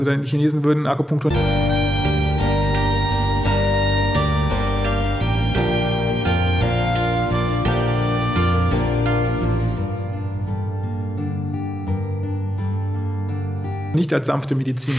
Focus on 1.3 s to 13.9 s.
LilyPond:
<<
  \new Staff \with { instrumentName = "Fiddle" } { \time 6/8 \key g \minor \tempo 4. = 57 g''8 g''4 bes''4. | bes''4 d''4 f''8 g''8~ | g''4 g''8 f''4 d''8 | d''2 r4 |
r2. | r2. | }
  \new Staff \with { instrumentName = "Mandolin" } { \time 6/8 \key g \minor r4 g'4 g'4 | r4 g'4 g'4 | g'4 f'4 f'4 | g'4 f'4 f'4 |
r2. | r2. | }
  \new Staff \with { instrumentName = "Steel-string acoustic guitar" } { \time 6/8 \key g \minor << { r2. | r2. | r2. | r2. |
bes'8 d'8 a'8 bes8 d'8 g'8 | bes'8 d'8 a'8 bes8 d'8 g'8 | } \\ { r2. | r2. | r2. | r2. |
g,4 g4 d4 | g,4 g4 d4 | } >> }
  \new Staff \with { instrumentName = "Grand piano" } { \time 6/8 \key g \minor <g bes d' bes'>4 r8 <g bes d' bes'>4 r8 | <g bes d' bes'>4 r8 <g bes d' c''>4 r8 | <f bes d' bes'>4 r8 <f bes d' bes'>4 r8 | <f bes d' bes'>4 r8 <f bes d' g'>4 r8 |
r2. | r2. | }
  \new Staff \with { instrumentName = "Grand piano" } { \clef bass \time 6/8 \key g \minor <g,, g,>2. | <g,, g,>2. | <bes,, bes,>2. | d2. |
r2. | r2. | }
  \new Staff \with { instrumentName = "Steel-string acoustic guitar" } { \time 6/8 \key g \minor <g, d g bes d' bes'>8. <g bes d' bes'>16 <g bes d' bes'>16 <g bes d' bes'>16 <g, d g bes d' bes'>8. <g bes d' bes'>16 <g bes d' bes'>16 <g bes d' bes'>16 | <g, d g bes d' bes'>8. <g bes d' bes'>16 <g bes d' bes'>16 <g bes d' bes'>16 <g, d g bes d' bes'>8. <g bes d' bes'>16 <g bes d' bes'>16 <g bes d' bes'>16 | <bes, d f bes d' bes'>8. <f bes d' bes'>16 <f bes d' bes'>16 <f bes d' bes'>16 <bes, d f bes d' bes'>8. <f bes d' bes'>16 <f bes d' bes'>16 <f bes d' bes'>16 | <bes, d f bes d' bes'>8. <f bes d' bes'>16 <f bes d' bes'>16 <f bes d' bes'>16 <bes, d f bes d' bes'>8. <f bes d' bes'>16 <f bes d' bes'>16 <f bes d' bes'>16 |
r2. | r2. | }
  \new Staff \with { instrumentName = "Fingered electric bass" } { \clef bass \time 6/8 \key g \minor g,,4 d,8 g,,4 g,,8 | g,,4 d,8 g,,4 a,,8 | bes,,4 f,8 bes,,4 bes,,8 | bes,,4 f,8 bes,,4 a,,8 |
r2. | r2. | }
>>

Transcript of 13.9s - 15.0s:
nicht als sanfte Medizin